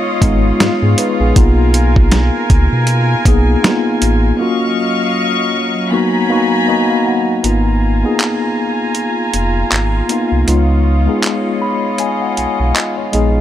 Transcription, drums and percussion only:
0.22 kick, closed hi-hat
0.60 snare, closed hi-hat
0.98 closed hi-hat
1.36 kick, closed hi-hat
1.74 closed hi-hat
1.96 kick
2.12 snare, closed hi-hat
2.50 kick, closed hi-hat
2.87 closed hi-hat
3.25 kick, closed hi-hat
3.64 snare, closed hi-hat
4.02 closed hi-hat
7.44 closed hi-hat
8.20 clap, closed hi-hat
8.95 closed hi-hat
9.34 closed hi-hat
9.72 clap, closed hi-hat
10.09 closed hi-hat
10.48 closed hi-hat
11.23 clap, closed hi-hat
11.98 closed hi-hat
12.37 closed hi-hat
12.76 clap, closed hi-hat
13.13 closed hi-hat

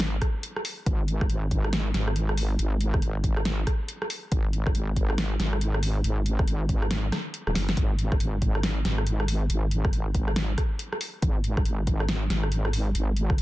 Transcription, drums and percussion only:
0.00 snare, closed hi-hat
0.22 kick, cross-stick, closed hi-hat
0.43 closed hi-hat
0.56 cross-stick
0.65 open hi-hat
0.86 kick, closed hi-hat
1.08 closed hi-hat
1.21 kick, cross-stick
1.30 closed hi-hat
1.51 kick, closed hi-hat
1.64 cross-stick
1.73 snare, closed hi-hat
1.94 snare, closed hi-hat
2.08 cross-stick
2.16 closed hi-hat
2.29 cross-stick
2.38 open hi-hat
2.59 closed hi-hat
2.81 closed hi-hat
2.94 kick, cross-stick
3.02 closed hi-hat
3.24 kick, closed hi-hat
3.37 cross-stick
3.45 snare, closed hi-hat
3.67 kick, cross-stick, closed hi-hat
3.88 closed hi-hat
4.02 cross-stick
4.10 open hi-hat
4.32 kick, closed hi-hat
4.53 closed hi-hat
4.67 kick, cross-stick
4.75 closed hi-hat
4.96 kick, closed hi-hat
5.10 cross-stick
5.18 snare, closed hi-hat
5.40 snare, closed hi-hat
5.53 cross-stick
5.61 closed hi-hat
5.74 cross-stick
5.83 open hi-hat
6.04 closed hi-hat
6.26 closed hi-hat
6.39 kick, cross-stick
6.48 closed hi-hat
6.69 kick, closed hi-hat
6.82 cross-stick
6.91 snare, closed hi-hat
7.12 cross-stick, snare, closed hi-hat
7.34 closed hi-hat
7.47 cross-stick
7.55 snare, open hi-hat
7.69 snare
7.77 kick, closed hi-hat
7.99 closed hi-hat
8.12 kick, cross-stick
8.20 closed hi-hat
8.42 kick, closed hi-hat
8.55 cross-stick
8.63 snare, closed hi-hat
8.85 snare, closed hi-hat
8.98 cross-stick
9.07 closed hi-hat
9.20 cross-stick
9.28 open hi-hat
9.50 closed hi-hat
9.71 closed hi-hat
9.85 kick, cross-stick
9.93 closed hi-hat
10.15 kick, closed hi-hat
10.28 cross-stick
10.36 snare, closed hi-hat
10.58 kick, cross-stick, closed hi-hat
10.79 closed hi-hat
10.93 cross-stick
11.01 open hi-hat
11.22 kick, closed hi-hat
11.44 closed hi-hat
11.57 kick, cross-stick
11.65 closed hi-hat
11.87 kick, closed hi-hat
12.00 cross-stick
12.09 snare, closed hi-hat
12.30 snare, closed hi-hat
12.43 cross-stick
12.52 closed hi-hat
12.65 cross-stick
12.73 open hi-hat
12.95 closed hi-hat
13.17 closed hi-hat
13.30 kick, cross-stick
13.38 closed hi-hat

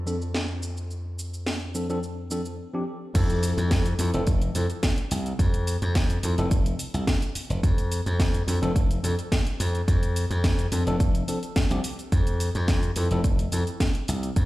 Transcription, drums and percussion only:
0.07 cabasa
0.22 cabasa
0.34 snare, cabasa
0.63 cabasa
0.77 cabasa
0.91 cabasa
1.19 cabasa
1.34 cabasa
1.47 snare, cabasa
1.75 cabasa
1.90 cabasa
2.03 cabasa
2.31 cabasa
2.45 cabasa
3.15 kick, closed hi-hat, crash, cabasa
3.30 closed hi-hat, cabasa
3.43 open hi-hat, cabasa
3.58 closed hi-hat, cabasa
3.71 kick, snare, closed hi-hat, cabasa
3.86 closed hi-hat, cabasa
3.99 open hi-hat, cabasa
4.14 closed hi-hat, cabasa
4.27 kick, closed hi-hat, cabasa
4.42 closed hi-hat, cabasa
4.55 open hi-hat, cabasa
4.70 closed hi-hat, cabasa
4.83 kick, snare, closed hi-hat, cabasa
4.98 closed hi-hat
5.11 open hi-hat, cabasa
5.26 closed hi-hat, cabasa
5.39 kick, closed hi-hat, cabasa
5.54 closed hi-hat, cabasa
5.67 open hi-hat, cabasa
5.82 closed hi-hat, cabasa
5.95 kick, snare, closed hi-hat, cabasa
6.10 closed hi-hat, cabasa
6.23 open hi-hat, cabasa
6.38 closed hi-hat, cabasa
6.51 kick, closed hi-hat, cabasa
6.66 closed hi-hat, cabasa
6.79 open hi-hat, cabasa
6.94 closed hi-hat, cabasa
7.07 kick, snare, closed hi-hat, cabasa
7.22 closed hi-hat, cabasa
7.35 open hi-hat, cabasa
7.50 closed hi-hat, cabasa
7.63 kick, closed hi-hat, cabasa
7.78 closed hi-hat, cabasa
7.92 open hi-hat, cabasa
8.06 closed hi-hat, cabasa
8.20 kick, snare, closed hi-hat, cabasa
8.34 closed hi-hat, cabasa
8.48 open hi-hat, cabasa
8.63 closed hi-hat, cabasa
8.76 kick, closed hi-hat, cabasa
8.91 closed hi-hat, cabasa
9.04 open hi-hat, cabasa
9.19 closed hi-hat, cabasa
9.32 kick, snare, closed hi-hat, cabasa
9.47 closed hi-hat
9.60 open hi-hat, cabasa
9.75 closed hi-hat, cabasa
9.88 kick, closed hi-hat, cabasa
10.03 closed hi-hat, cabasa
10.16 open hi-hat, cabasa
10.31 closed hi-hat, cabasa
10.44 kick, snare, closed hi-hat, cabasa
10.59 closed hi-hat, cabasa
10.72 open hi-hat, cabasa
10.87 closed hi-hat, cabasa
11.00 kick, closed hi-hat, cabasa
11.15 closed hi-hat, cabasa
11.28 open hi-hat, cabasa
11.43 closed hi-hat, cabasa
11.56 kick, snare, closed hi-hat, cabasa
11.71 closed hi-hat, cabasa
11.84 open hi-hat, cabasa
11.99 closed hi-hat, cabasa
12.12 kick, closed hi-hat, cabasa
12.27 closed hi-hat, cabasa
12.40 open hi-hat, cabasa
12.55 closed hi-hat, cabasa
12.68 kick, snare, closed hi-hat, cabasa
12.83 closed hi-hat, cabasa
12.96 open hi-hat, cabasa
13.11 closed hi-hat, cabasa
13.24 kick, closed hi-hat, cabasa
13.39 closed hi-hat, cabasa
13.52 open hi-hat, cabasa
13.67 closed hi-hat, cabasa
13.80 kick, snare, closed hi-hat, cabasa
13.95 closed hi-hat
14.08 open hi-hat, cabasa
14.23 closed hi-hat, cabasa
14.36 kick, closed hi-hat, cabasa

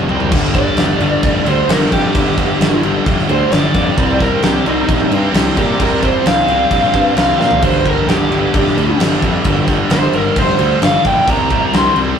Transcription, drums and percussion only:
0.09 mid tom
0.20 floor tom
0.32 kick, crash
0.55 kick, snare, crash
0.77 snare, crash
1.00 crash
1.23 kick, crash
1.46 crash
1.69 snare, crash
1.92 kick, crash
2.15 kick, crash
2.38 kick, crash
2.61 snare, crash
2.83 crash
3.06 kick, crash
3.19 snare
3.29 crash
3.52 snare, crash
3.74 kick, crash
3.98 kick, crash
4.20 kick, snare, crash
4.43 snare, crash
4.66 crash
4.89 kick, crash
5.12 crash
5.34 snare, crash
5.57 kick, crash
5.80 kick, crash
6.03 kick, crash
6.26 snare, crash
6.48 crash
6.71 kick, crash
6.93 kick, crash
7.17 snare, crash
7.41 snare
7.51 floor tom
7.62 kick, crash
7.86 kick, crash
8.09 snare, crash
8.32 crash
8.54 kick, crash
8.67 snare
8.78 crash
9.00 snare, crash
9.22 kick, crash
9.44 kick, crash
9.67 kick, snare, crash
9.90 snare, crash
10.13 crash
10.36 kick, crash
10.59 crash
10.82 snare, crash
11.05 kick, crash
11.28 kick, crash
11.50 kick, crash
11.73 snare, crash
11.96 crash

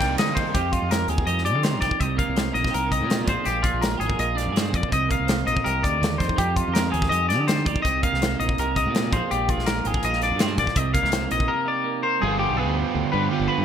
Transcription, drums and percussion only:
0.00 kick, snare, ride
0.18 snare, ride
0.37 kick, ride
0.55 kick, closed hi-hat
0.73 kick, closed hi-hat
0.91 snare, closed hi-hat
1.08 closed hi-hat
1.18 kick
1.27 closed hi-hat
1.38 snare
1.46 closed hi-hat
1.63 snare, closed hi-hat
1.81 kick, snare, closed hi-hat
1.91 kick
2.01 kick, closed hi-hat
2.19 kick, closed hi-hat
2.36 snare, closed hi-hat
2.55 closed hi-hat
2.64 kick, snare
2.74 closed hi-hat
2.92 kick, closed hi-hat
3.10 snare, closed hi-hat
3.27 kick, closed hi-hat
3.45 closed hi-hat
3.64 kick, closed hi-hat
3.82 snare, closed hi-hat
4.01 closed hi-hat
4.10 kick
4.19 closed hi-hat
4.38 snare, closed hi-hat
4.56 snare, closed hi-hat
4.74 kick, closed hi-hat
4.83 kick
4.92 kick, closed hi-hat
5.11 kick, closed hi-hat
5.28 snare, closed hi-hat
5.47 closed hi-hat
5.57 kick
5.66 closed hi-hat
5.84 kick, closed hi-hat
6.03 snare, closed hi-hat
6.20 kick, snare, closed hi-hat
6.29 kick
6.38 kick, closed hi-hat
6.56 kick, closed hi-hat
6.75 snare, closed hi-hat
6.94 closed hi-hat
7.02 kick, snare
7.12 closed hi-hat
7.30 snare, closed hi-hat
7.48 snare, closed hi-hat
7.66 kick, closed hi-hat
7.76 kick
7.85 kick, closed hi-hat
8.03 kick, closed hi-hat
8.14 snare
8.22 snare, closed hi-hat
8.40 closed hi-hat
8.49 kick
8.58 closed hi-hat
8.76 kick, closed hi-hat
8.95 snare, closed hi-hat
9.12 kick, closed hi-hat
9.31 closed hi-hat
9.49 kick, closed hi-hat
9.59 snare
9.66 snare, closed hi-hat
9.85 closed hi-hat
9.94 kick
10.03 closed hi-hat
10.13 snare
10.22 snare, closed hi-hat
10.39 snare, closed hi-hat
10.58 kick, snare, closed hi-hat
10.67 kick, snare
10.76 kick, closed hi-hat
10.95 kick, closed hi-hat
11.05 snare
11.12 snare, closed hi-hat
11.31 closed hi-hat
11.40 kick

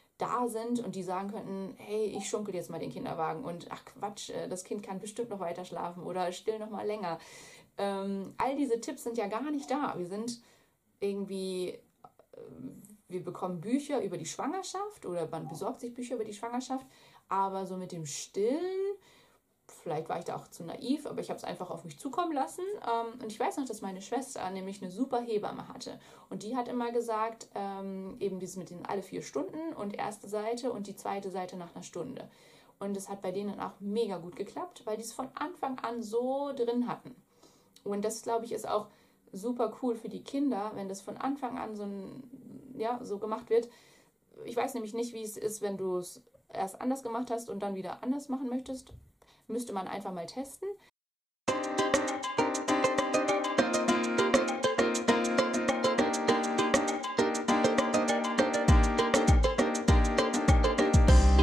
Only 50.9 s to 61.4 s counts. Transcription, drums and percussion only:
51.48 high agogo, shaker
51.63 shaker
51.78 high agogo, shaker
51.94 cross-stick, shaker
52.08 low woodblock, shaker
52.23 high agogo, shaker
52.39 shaker
52.55 shaker
52.68 high agogo, shaker
52.84 shaker
52.98 cross-stick, high agogo, shaker
53.14 shaker
53.28 low woodblock, shaker
53.44 high agogo, shaker
53.58 cross-stick, shaker
53.74 shaker
53.88 high agogo, shaker
54.04 shaker
54.18 high agogo, shaker
54.34 cross-stick, shaker
54.48 low woodblock, shaker
54.63 high agogo, shaker
54.79 cross-stick, shaker
54.95 shaker
55.08 high agogo, shaker
55.25 shaker
55.38 cross-stick, high agogo, shaker
55.54 shaker
55.68 cross-stick, low woodblock, shaker
55.84 high agogo, shaker
55.98 cross-stick, shaker
56.14 shaker
56.28 high agogo, shaker
56.44 shaker
56.58 high agogo, shaker
56.74 cross-stick, shaker
56.88 low woodblock, shaker
57.03 high agogo, shaker
57.19 shaker
57.35 shaker
57.48 high agogo, shaker
57.65 shaker
57.78 cross-stick, high agogo, shaker
57.94 shaker
58.08 low woodblock, shaker
58.24 high agogo, shaker
58.38 cross-stick, shaker
58.54 shaker
58.68 kick, high agogo, shaker
58.83 shaker
58.98 high agogo, shaker
59.14 cross-stick, shaker
59.28 kick, low woodblock, shaker
59.43 high agogo, shaker
59.59 cross-stick, shaker
59.75 shaker
59.88 kick, high agogo, shaker
60.05 shaker
60.18 cross-stick, high agogo, shaker
60.34 shaker
60.48 kick, cross-stick, low woodblock, shaker
60.64 high agogo, shaker
60.78 cross-stick, shaker
60.94 kick, shaker
61.08 kick, crash, high agogo
61.39 high agogo

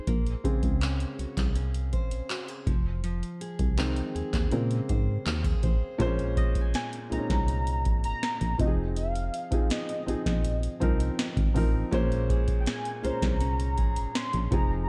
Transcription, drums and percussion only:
0.07 kick, closed hi-hat
0.26 closed hi-hat
0.45 kick, closed hi-hat
0.63 kick, closed hi-hat
0.81 clap, closed hi-hat
1.00 closed hi-hat
1.19 closed hi-hat
1.37 kick, clap, closed hi-hat
1.55 closed hi-hat
1.74 closed hi-hat
1.93 kick, closed hi-hat
2.11 closed hi-hat
2.30 clap, closed hi-hat
2.48 closed hi-hat
2.67 kick, closed hi-hat
3.04 closed hi-hat
3.23 closed hi-hat
3.41 closed hi-hat
3.59 kick, closed hi-hat
3.78 clap, closed hi-hat
3.96 closed hi-hat
4.16 closed hi-hat
4.33 kick, clap, closed hi-hat
4.52 closed hi-hat
4.71 closed hi-hat
4.89 kick, closed hi-hat
5.26 clap, closed hi-hat
5.44 kick, closed hi-hat
5.63 kick, closed hi-hat
6.00 kick, closed hi-hat
6.19 closed hi-hat
6.37 kick, closed hi-hat
6.55 kick, closed hi-hat
6.74 snare, closed hi-hat
6.93 closed hi-hat
7.12 closed hi-hat
7.30 kick, snare, closed hi-hat
7.48 closed hi-hat
7.67 closed hi-hat
7.85 kick, closed hi-hat
8.04 closed hi-hat
8.23 snare, closed hi-hat
8.41 closed hi-hat
8.59 kick, closed hi-hat
8.96 closed hi-hat
9.15 closed hi-hat
9.34 closed hi-hat
9.52 kick, closed hi-hat
9.70 snare, closed hi-hat
9.89 closed hi-hat
10.08 closed hi-hat
10.26 kick, snare, closed hi-hat
10.45 closed hi-hat
10.63 closed hi-hat
10.82 kick, closed hi-hat
11.00 closed hi-hat
11.19 snare, closed hi-hat
11.37 kick, closed hi-hat
11.56 kick, open hi-hat
11.93 kick, closed hi-hat
12.12 closed hi-hat
12.30 kick, closed hi-hat
12.48 kick, closed hi-hat
12.66 snare, closed hi-hat
12.85 closed hi-hat
13.05 closed hi-hat
13.22 kick, snare, closed hi-hat
13.41 closed hi-hat
13.60 closed hi-hat
13.78 kick, closed hi-hat
13.96 closed hi-hat
14.15 snare, closed hi-hat
14.33 closed hi-hat
14.52 kick, closed hi-hat

